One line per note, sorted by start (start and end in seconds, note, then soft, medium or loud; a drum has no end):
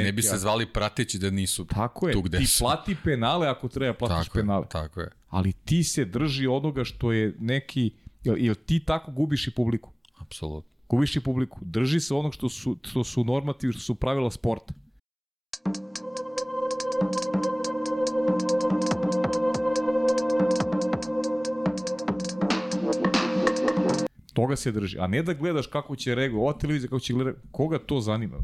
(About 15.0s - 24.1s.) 15.53 22.26 A#3 medium
15.53 22.26 D#4 medium
15.53 22.30 C5 medium
15.53 22.26 C5 medium
15.53 closed hi-hat medium
15.65 high conga medium
15.75 closed hi-hat medium
15.96 closed hi-hat medium
16.17 closed hi-hat soft
16.38 closed hi-hat medium
16.71 closed hi-hat medium
16.80 closed hi-hat medium
16.92 closed hi-hat soft
17.01 high conga medium
17.13 closed hi-hat soft
17.18 closed hi-hat medium
17.22 closed hi-hat medium
17.34 high conga medium
17.43 closed hi-hat medium
17.64 closed hi-hat medium
17.86 closed hi-hat medium
18.07 closed hi-hat medium
18.28 high conga medium
18.40 closed hi-hat soft
18.49 closed hi-hat medium
18.61 closed hi-hat soft
18.70 high conga medium
18.82 closed hi-hat soft
18.86 closed hi-hat medium
18.91 kick loud
18.91 closed hi-hat medium
19.03 high conga medium
19.12 closed hi-hat medium
19.24 kick loud
19.33 closed hi-hat medium
19.54 kick medium
19.54 closed hi-hat soft
19.76 closed hi-hat medium
20.08 closed hi-hat medium
20.18 closed hi-hat medium
20.30 closed hi-hat soft
20.39 high conga medium
20.51 closed hi-hat soft
20.56 closed hi-hat medium
20.60 kick loud
20.60 closed hi-hat medium
20.72 high conga medium
20.81 closed hi-hat soft
20.93 kick loud
21.03 closed hi-hat medium
21.24 closed hi-hat soft
21.45 closed hi-hat medium
21.66 kick medium
21.66 high conga loud
21.78 closed hi-hat soft
21.87 closed hi-hat medium
21.99 closed hi-hat soft
22.08 kick loud
22.08 high conga medium
22.20 closed hi-hat soft
22.25 closed hi-hat medium
22.29 22.91 C2 loud
22.29 24.07 A#3 medium
22.29 24.07 D#4 medium
22.29 24.07 C5 medium
22.29 closed hi-hat medium
22.41 high conga medium
22.50 snare medium
22.50 closed hi-hat medium
22.71 closed hi-hat medium
22.71 high conga medium
22.93 24.07 G1 medium
22.93 closed hi-hat medium
23.04 cross-stick soft
23.04 high conga medium
23.14 snare loud
23.14 closed hi-hat medium
23.35 high conga medium
23.47 cross-stick medium
23.47 closed hi-hat medium
23.56 closed hi-hat medium
23.68 cross-stick soft
23.68 closed hi-hat soft
23.77 high conga medium
23.89 closed hi-hat soft
23.89 low conga medium
23.94 closed hi-hat medium
23.98 closed hi-hat medium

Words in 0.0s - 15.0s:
Ne bi se zvali prateći da nisu Tako je, tu gde ti su. plati penale ako treba platiš tako penale. Je, tako je, Ali ti se drži onoga što je neki... Jel, jel ti tako gubiš i publiku? Apsolutno. Gubiš i publiku. Drži se onog što su, što su normativi, što su pravila sporta.